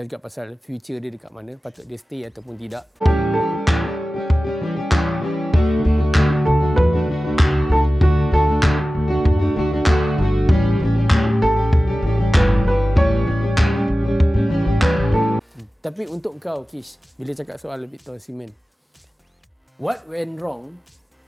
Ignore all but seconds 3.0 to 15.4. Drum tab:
CP |--x---x-|--x---x-|--x---x-|--x---x-|
BD |o-o-o-o-|o-o-o-o-|o-o-o-o-|o-o-o-o-|

CP |--x---x-|
BD |o-o-o-o-|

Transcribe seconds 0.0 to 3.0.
juga pasal future dia dekat mana patut dia stay ataupun tidak